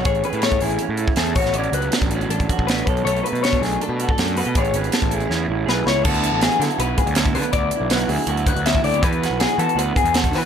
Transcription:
<<
  \new Staff \with { instrumentName = "Clean electric guitar" } { \time 4/4 \key d \lydian \tempo 4 = 161 cis''8 b'8 cis''8 gis'8 r4 a'8 cis''8 | d''8 b'8 a'8 fis'8 a'4 b'8 cis''8 | cis''8 b'8 cis''8 gis'8 a'4 a'8 b'8 | cis''8 b'8 a'8 gis'8 r4 b'8 cis''8 |
a'4 gis'8 a'8 b'8 gis'8 a'8 b'8 | d''4 b'8 gis'8 a'8 b'8 e''8 d''8 | b'4 gis'8 a'8 b'8 gis'8 a'8 b'8 | }
  \new Staff \with { instrumentName = "Clean electric guitar" } { \time 4/4 \key d \lydian << { gis'8 cis'4 e'8 cis'8 e'8 gis'8 fis'8 | cis'4 d'8 cis'8 d'8 fis'8 d'8 a'8 | a4 d'8 a8 d'8 fis'16 a'16 d'8 fis'16 a'16 | gis'8 cis'4 e'8 cis'8 e'8 gis'8 e'8 |
<fis b e' fis'>8 e'8 fis'8 e'8 fis'4 cis'16 e'16 b8 | r8 e'8 fis'8 e'8 fis'4 cis'16 e'16 a16 b16 | r8 fis'8 fis'8 fis'8 fis'4 fis'4 | } \\ { <a, e>4 e2~ e8 a,8~ | a,8 fis2. b,8~ | b,8 fis2. b,8 | a,4 e2. |
d4. fis4 a,4. | d4. fis4 a,4. | e4. b4 b,4. | } >> }
  \new Staff \with { instrumentName = "Picked electric bass" } { \clef bass \time 4/4 \key d \lydian a,,8 r16 a,8. a,,8 r16 a,8 r16 e,8 a,,8~ | a,,8 cis,8 r16 a,,8. a,,8 r16 a,,8. b,,8 | b,,8 r16 b,8. b,,8 r16 b,8 r16 fis,8. b,16 | a,,8 gis,,8 r16 a,,8. e,8 a,,8 b,,8 cis,8 |
d,8. a,,8 r16 d16 r16 b,,8 r16 d,8. d16 r16 | d,8 r16 b,,8. d,16 r16 d,8. d,8. d,8 | e,8. b,,8 r16 e16 r16 d,8 r16 e,8. e16 r16 | }
  \new DrumStaff \with { instrumentName = "Drums" } \drummode { \time 4/4 <hh bd>16 hh16 hh16 hh16 <hh sn>16 <hh bd>16 hho16 hh16 hh8 hh16 bd16 <hh sn>16 hh16 <hho bd>16 <hh sn>16 | hh16 hh16 hh16 hh16 <hh sn>16 <hh bd>16 hh16 hh16 hh16 <hh bd>16 <hh bd>16 bd16 <hh sn>16 hh16 <hh bd>16 hh16 | hh16 hh16 hh16 hh16 <hh sn>16 <hh bd>16 <hho sn>16 hh16 hh8 hh16 bd16 <hh sn>16 hh16 hho16 hh16 | <hh bd>16 hh16 hh16 hh16 <hh sn>16 <hh bd>16 hh16 hh16 sn4 sn8 sn8 |
<cymc bd>16 hh16 hh8 <hh sn>16 hh16 <hh sn>16 hh16 hh8 <hh bd>16 hh16 <hh sn>16 <hh bd>16 hho16 hh16 | <hh bd>8 hh8 <hh sn>16 hh16 hho8 hh16 hh16 <hh bd>16 hh16 <hh sn>16 bd16 hho16 hh16 | <hh bd>16 hh16 <hh sn>8 <hh sn>16 hh16 hh16 hh16 hh8 <hh bd>16 hh16 <hh sn>16 <hh bd>16 <hho sn>8 | }
>>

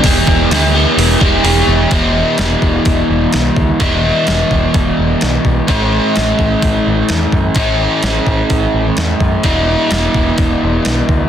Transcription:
<<
  \new Staff \with { instrumentName = "Overdriven electric guitar" } { \time 4/4 \key e \major \tempo 4 = 128 <e, e gis b e' gis'>4 <gis b e' gis'>8 <gis b e' gis'>4 <gis b e' gis'>8 <e, e gis b e' gis'>4 | <e, b, e gis b e'>1 | <e, b, e gis b e'>1 | <a, e a cis' e'>1 |
<a, e a cis' e'>1 | <e, b, e gis b e'>1 | }
  \new Staff \with { instrumentName = "Picked electric bass" } { \clef bass \time 4/4 \key e \major e,,8 e,,8 d,4 e,,8 e,,8 e,,8 e,,8 | e,,4 e,,8 e,,8 e,,8 e,,8 b,,8 d,8 | e,,4 e,,8 e,,8 e,,8 e,,8 b,,8 b,,8 | a,,4 a,,8 a,,8 a,,8 a,,8 e,8 fis,8 |
a,,4 a,,8 a,,8 a,,8 a,,8 e,8 fis,8 | e,,4 e,,8 e,,8 e,,8 e,,8 b,,8 d,8 | }
  \new DrumStaff \with { instrumentName = "Drums" } \drummode { \time 4/4 <hho bd>8 bd8 <hho sn>4 hho8 bd8 hho4 | <hho bd>4 <hho sn>8 bd8 <hho bd>4 <hho sn>8 bd8 | <hho bd>4 <hho sn>8 bd8 <hho bd>4 <hho sn>8 bd8 | <hho bd>4 <hho sn>8 bd8 <hho bd>4 <hho sn>8 bd8 |
<hho bd>4 <hho sn>8 bd8 <hho bd>4 <hho sn>8 bd8 | <hho bd>4 <hho sn>8 bd8 <hho bd>4 <hho sn>8 bd8 | }
>>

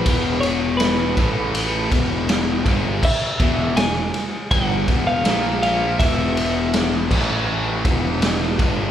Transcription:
<<
  \new Staff \with { instrumentName = "Clean electric guitar" } { \time 4/4 \key a \lydian \tempo 4 = 81 b'8 cis''8 b'2~ b'8 r8 | e''4 gis''4 fis''8. f''8. eis''8 | e''2 r2 | }
  \new Staff \with { instrumentName = "Distorted electric guitar" } { \clef bass \time 4/4 \key a \lydian <e, b, e>4. <a, e a>4 <e, b, e>4 <g, d g>8 | r8 <e, b, e>8 <e, b,>8 r8 <g, d g>8 <e, b, e>8 <ais, eis ais>4 | <e, b, e>4. <a, e a>4 <e, b, e>4 <g, d g>8 | }
  \new Staff \with { instrumentName = "Picked electric bass" } { \clef bass \time 4/4 \key a \lydian e,,4. a,,4 e,,4 g,,8 | r8 e,,8 e,,8 r8 g,,8 e,,8 ais,,4 | e,,4. a,,4 e,,4 g,,8 | }
  \new DrumStaff \with { instrumentName = "Drums" } \drummode { \time 4/4 <bd cymr>8 cymr8 <cymr sn>8 <bd cymr>8 cymr8 <bd cymr>8 <cymr sn>8 <bd cymr>8 | <cymc bd>8 <bd cymr>8 <cymr sn>8 cymr8 <bd cymr>8 <bd cymr>8 <cymr sn>8 cymr8 | <bd cymr>8 cymr8 <cymr sn>8 <cymc bd>8 r8 <bd cymr>8 <cymr sn>8 <bd cymr>8 | }
>>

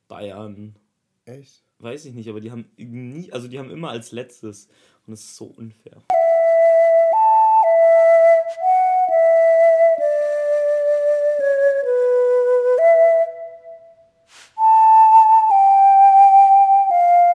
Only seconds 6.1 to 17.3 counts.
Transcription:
\new Staff \with { instrumentName = "Flute" } { \time 6/8 \key e \mixolydian \tempo 4. = 43 e''4 a''8 e''4 fis''8 | e''4 d''4. cis''8 | b'4 e''8 r4. | \key g \dorian a''4 g''4. f''8 | }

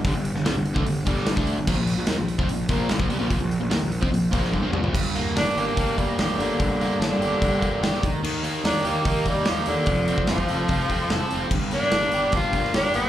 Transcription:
<<
  \new Staff \with { instrumentName = "Tenor saxophone" } { \time 4/4 \key g \minor \tempo 4 = 146 r1 | r1 | r1 | r4 d'8 bes8 bes8 g8 f8 d8~ |
d4 d2. | r4 d'8 bes8 bes8 g8 f8 d8~ | d4 f2. | r8 d'4. f'4 d'8 c'8 | }
  \new Staff \with { instrumentName = "Overdriven electric guitar" } { \clef bass \time 4/4 \key g \minor <g, d>16 <g, d>8 <g, d>16 <c g>16 <g, d>8 <d a>16 <g, d>8 <g, d g>8. <d a d'>8 <g, d>16 | <bes, f>16 <bes, f>8 <bes, f>16 <ees bes>16 <bes, f>8 <f c'>16 <bes, f>8 <bes, f bes>8 <g, d>16 <bes, f>16 <c g>16 <bes, f>16 | <bes, f>16 <bes, f>8 <bes, f>16 <ees bes>16 <bes, f>8 <f c'>16 <bes, f>8 <bes, f bes>8 <g, d>16 <bes, f>16 <c g>16 <bes, f>16 | g,8 bes8 d'8 g'8 d'8 bes8 g'8 bes8 |
g,8 bes8 d'8 g'8 d'8 bes8 g'8 ees8 | ees8 bes8 ees'8 g'8 ees'8 bes8 g'8 bes8 | f8 c'8 f'8 a'8 f'8 c'8 a'8 c'8 | g,8 bes8 d'8 g'8 d'8 bes8 g'8 bes8 | }
  \new Staff \with { instrumentName = "Fingered electric bass" } { \clef bass \time 4/4 \key g \minor g,,16 g,,8 g,,16 c,16 g,,8 d,16 g,,8 g,,8. d,8 g,,16 | bes,,16 bes,,8 bes,,16 ees,16 bes,,8 f,16 bes,,8 bes,,8 g,,16 bes,,16 c,16 bes,,16 | bes,,16 bes,,8 bes,,16 ees,16 bes,,8 f,16 bes,,8 bes,,8 g,,16 bes,,16 c,16 bes,,16 | g,,4 g,,8 g,,8 g,,4 g,,8 g,,8 |
g,,4 g,,8 g,,8 g,,4 g,,8 ees,8 | ees,4 ees,8 ees,8 ees,4 ees,8 ees,8 | f,,4 f,,8 f,,8 f,,4 f,,8 f,,8 | g,,4 g,,8 g,,8 g,,4 g,,8 g,,8 | }
  \new DrumStaff \with { instrumentName = "Drums" } \drummode { \time 4/4 <hho bd>8 hho16 sn16 <hho sn>8 hho16 bd16 hho8 <hho bd>16 sn16 <hho sn>16 bd16 hho8 | <cymc bd>8 hho8 <hho sn>8 hho16 bd16 hho8 <hho bd>8 <hho sn>16 bd16 hho8 | <hho bd>8 hho8 <hho sn>8 hho16 bd16 hho8 <hho bd>16 sn16 bd8 toml16 tomfh16 | <cymc bd>8 hho8 <hho sn>8 hho8 <hho bd>8 <hho bd>8 <hho sn>8 hho8 |
<hho bd>8 hho8 <hho sn>8 hho8 <hho bd>8 <hho bd>8 <hho sn>16 sn16 <hho bd>8 | cymc8 hho8 <hho sn>8 hho8 <hho bd>8 <hho bd>8 <hho sn>8 hho8 | <hho bd>8 hho16 bd16 <hho sn>16 bd16 hho8 <hho bd>8 <hho bd>8 <hho sn>8 hho8 | <cymc bd>8 hho16 sn16 <hho sn>8 hho8 <hho bd>8 <hho bd>16 sn16 <hho sn>8 hho8 | }
>>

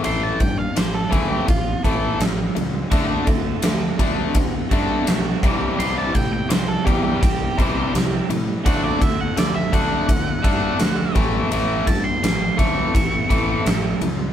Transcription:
<<
  \new Staff \with { instrumentName = "Lead electric guitar" } { \time 4/4 \key d \major \tempo 4 = 84 c'''16 a''16 g''16 f''16 c''16 a'16 gis'16 g'16 f'8 a'8 r4 | r1 | c'''16 a''16 g''16 g''16 c''16 a'16 g'16 g'16 g'8 c''8 r4 | fis''16 d''16 e''16 fis''16 d''16 e''16 fis''2 r8 |
r8 a''16 c'''8. cis'''2~ cis'''8 | }
  \new Staff \with { instrumentName = "Overdriven electric guitar" } { \time 4/4 \key d \major r1 | <d a d' fis'>2~ <d a d' fis'>8 <d a d' fis'>8 <d a d' fis'>8 <c e g c' g'>8~ | <c e g c' g'>2 <c e g c' g'>8 <c e g c' g'>4 r8 | <d a d' fis'>2~ <d a d' fis'>8 <d a d' fis'>8 <d a d' fis'>8 <a, e a cis' e'>8~ |
<a, e a cis' e'>2 <a, e a cis' e'>8 <a, e a cis' e'>4 r8 | }
  \new Staff \with { instrumentName = "Overdriven electric guitar" } { \clef bass \time 4/4 \key d \major <a, e a>8 <a, e>8 <a, e>8 <a, e a>8 <a, e>8 <a, e a>8 <a, e>8 <a, e>8 | <d a d'>8 <d a>8 <d a>8 <d a d'>8 <d a>8 <d a d'>8 <d a>8 <c e g>8 | <c e g>8 <c e>8 <c e>8 <c e g>8 <c e>8 <c e g>8 <c e>8 <c e>8 | <d a d'>8 <d a>8 <d a>8 <d a d'>8 <d a>8 <d a d'>8 <d a>8 <a, e a>8 |
<a, e a>8 <a, e>8 <a, e>8 <a, e a>8 <a, e>8 <a, e a>8 <a, e>8 <a, e>8 | }
  \new Staff \with { instrumentName = "Fingered electric bass" } { \clef bass \time 4/4 \key d \major a,,8 g,8 a,,8 d,8 a,,8 a,,8 a,,8 cis,8 | d,8 d,8 d,8 d,8 d,8 g,8 b,,8 c,8 | c,8 a,8 c,8 e,8 c,8 c,8 c,8 a,8 | d,8 d,8 d,8 d,8 d,8 g,8 d,8 a,,8 |
a,,8 g,8 a,,8 d,8 a,,8 a,,8 a,,8 cis,8 | }
  \new DrumStaff \with { instrumentName = "Drums" } \drummode { \time 4/4 cymr8 <bd cymr>8 <cymr sn>8 <bd cymr>8 <bd cymr>8 <bd cymr>8 <cymr sn>8 cymr8 | <bd cymr>8 <bd cymr>8 <cymr sn>8 <bd cymr>8 <bd cymr>8 <bd cymr>8 <cymr sn>8 <bd cymr>8 | cymr8 <bd cymr>8 <cymr sn>8 <bd cymr>8 <bd cymr>8 <bd cymr>8 <cymr sn>8 cymr8 | <bd cymr>8 <bd cymr>8 <cymr sn>8 <bd cymr>8 <bd cymr>8 <bd cymr>8 <cymr sn>8 <bd cymr>8 |
cymr8 <bd cymr>8 <cymr sn>8 <bd cymr>8 <bd cymr>8 <bd cymr>8 <cymr sn>8 cymr8 | }
>>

